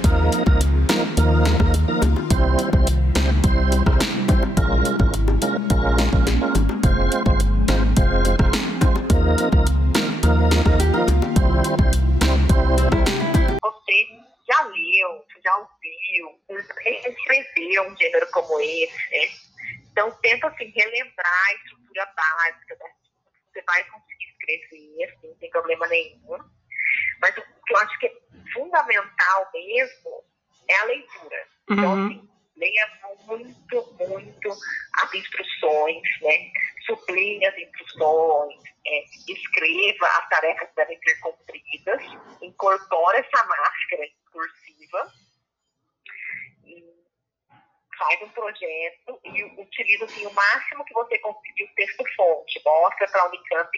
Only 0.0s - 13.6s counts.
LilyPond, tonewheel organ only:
\new Staff \with { instrumentName = "Tonewheel organ" } { \time 4/4 \key ees \mixolydian \tempo 4 = 106 <f bes ees' bes'>8. <f bes ees' bes'>16 r8 <f bes ees' bes'>16 r16 <f bes ees' bes'>8. <f bes ees' bes'>16 r16 <f bes ees' bes'>16 r8 | <g c' e' c''>8. <g c' e' c''>16 r8 <g c' e' c''>16 r16 <g c' e' c''>8. <g c' e' c''>16 r8 <g c' e' c''>16 r16 | <aes des' f' bes'>8. <aes des' f' bes'>16 r8 <aes des' f' bes'>16 r16 <aes des' f' bes'>8. <aes des' f' bes'>16 r16 <aes des' f' bes'>16 r8 | <aes c' f' c''>8. <aes c' f' c''>16 r8 <aes c' f' c''>16 r16 <aes c' f' c''>8. <aes c' f' c''>16 r8 <aes c' f' c''>16 r16 |
<f bes ees' bes'>8. <f bes ees' bes'>16 r8 <f bes ees' bes'>16 r16 <f bes ees' bes'>8. <f bes ees' bes'>16 r16 <f bes ees' bes'>16 r8 | <g c' e' c''>8. <g c' e' c''>16 r8 <g c' e' c''>16 r16 <g c' e' c''>8. <g c' e' c''>16 r8 <g c' e' c''>16 r16 | }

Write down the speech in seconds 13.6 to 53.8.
você já leu, já ouviu, escreveu um gênero como esse, né? Então, tenta, assim, relembrar a estrutura básica da você vai conseguir escrever, assim, sem problema nenhum. Mas o que eu acho que é fundamental mesmo é a leitura. Então, Uhum. assim, leia muito, muito as instruções, né? Sublinhe as instruções, é, escreva as tarefas que devem ser cumpridas, incorpore essa máscara discursiva e faz um projeto e utiliza assim, o máximo que você conseguir o texto-fonte. Mostra para a Unicamp